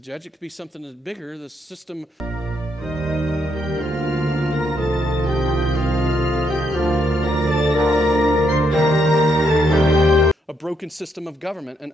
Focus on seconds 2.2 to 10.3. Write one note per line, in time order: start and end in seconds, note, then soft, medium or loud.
2.20 2.54 A#1 medium
2.20 2.54 A#2 medium
2.20 2.55 A#2 medium
2.20 2.57 A#2 medium
2.20 2.54 A#3 medium
2.20 2.54 A#4 medium
2.20 2.56 A#4 medium
2.20 2.31 D5 medium
2.20 2.54 A#5 medium
2.32 2.80 D5 medium
2.80 3.75 D#2 medium
2.80 3.81 D#2 medium
2.80 3.76 D#3 medium
2.80 3.76 G3 medium
2.80 3.82 G3 medium
2.80 3.50 D#4 medium
2.80 3.51 D#4 medium
2.80 3.75 A#4 medium
2.80 3.30 C5 medium
2.80 3.50 D#5 medium
2.80 3.51 D#5 medium
2.80 3.51 D#6 medium
3.30 3.79 A#4 medium
3.54 3.82 G4 medium
3.54 3.80 G4 medium
3.54 3.79 G5 medium
3.54 3.80 G5 medium
3.54 3.80 G6 medium
3.78 4.78 D2 medium
3.78 4.77 D2 medium
3.78 4.78 D3 medium
3.78 4.79 D3 medium
3.78 4.78 F3 medium
3.78 4.79 A#3 medium
3.78 5.77 F4 medium
3.78 4.52 F4 medium
3.78 4.54 F4 medium
3.78 4.76 A#4 medium
3.78 4.53 F5 medium
3.78 4.54 F6 medium
4.52 4.79 A#4 medium
4.52 4.78 A#4 medium
4.52 4.78 A#5 medium
4.52 4.78 A#6 medium
4.77 6.71 C2 medium
4.77 6.71 C3 medium
4.77 6.71 D#3 medium
4.77 6.71 F3 medium
4.77 5.75 F3 medium
4.77 5.27 A4 medium
4.77 5.74 D#5 medium
4.77 5.26 A5 medium
4.77 5.27 A5 medium
4.77 5.27 A6 medium
5.26 5.77 G4 medium
5.26 5.76 G4 medium
5.26 5.76 G5 medium
5.26 5.76 G6 medium
5.75 6.73 F3 medium
5.75 6.50 F4 medium
5.75 6.51 F4 medium
5.75 6.75 A4 medium
5.75 6.76 D#5 medium
5.75 6.49 F5 medium
5.75 6.51 F5 medium
5.75 6.51 F6 loud
6.48 6.76 G4 medium
6.48 6.75 G4 medium
6.48 6.75 G5 medium
6.48 6.58 G5 medium
6.48 6.75 G6 loud
6.74 8.69 D2 medium
6.74 8.74 D2 medium
6.74 6.92 D3 medium
6.74 8.69 D3 medium
6.74 7.24 F3 medium
6.74 6.93 F3 medium
6.74 7.25 F4 medium
6.74 7.24 F4 medium
6.74 7.24 A#4 medium
6.74 7.25 D5 medium
6.74 7.24 F5 medium
6.74 7.24 F6 loud
7.24 7.73 F3 medium
7.24 7.49 A#4 loud
7.24 7.50 A#4 loud
7.24 8.22 D5 loud
7.24 7.74 D5 medium
7.24 7.50 A#5 loud
7.24 7.50 A#5 medium
7.24 7.49 A#6 loud
7.47 7.74 A4 loud
7.47 7.74 A4 medium
7.47 7.74 A5 medium
7.47 7.74 A5 loud
7.47 7.73 A6 loud
7.73 7.92 D3 medium
7.73 8.57 F3 medium
7.73 7.92 F3 medium
7.73 8.47 A#4 loud
7.73 8.48 A#4 loud
7.73 8.75 D5 loud
7.73 8.47 A#5 loud
7.73 8.48 A#6 loud
8.23 8.73 A#4 medium
8.48 8.72 C5 loud
8.48 8.74 C5 loud
8.48 8.56 C6 loud
8.48 8.74 C6 loud
8.48 8.56 C7 loud
8.72 10.32 D#2 medium
8.72 8.91 C3 loud
8.72 10.32 D#3 loud
8.72 8.91 G3 loud
8.72 9.42 G3 medium
8.72 9.72 G4 loud
8.72 9.46 A#4 loud
8.72 9.32 A#4 loud
8.72 9.44 C5 medium
8.72 9.46 A#5 loud
8.72 9.47 A#5 loud
8.72 9.46 A#6 loud
9.46 9.72 A4 loud
9.46 9.73 A4 loud
9.46 9.72 A5 loud
9.46 9.72 A6 loud
9.71 9.89 C3 loud
9.71 9.88 G3 loud
9.71 10.23 G3 medium
9.71 10.32 G4 loud
9.71 10.32 C5 loud
9.71 10.22 C5 loud
9.71 10.32 G5 loud
9.71 10.24 G5 loud
9.71 10.32 G6 loud
10.21 10.32 A3 medium
10.21 10.32 A#4 loud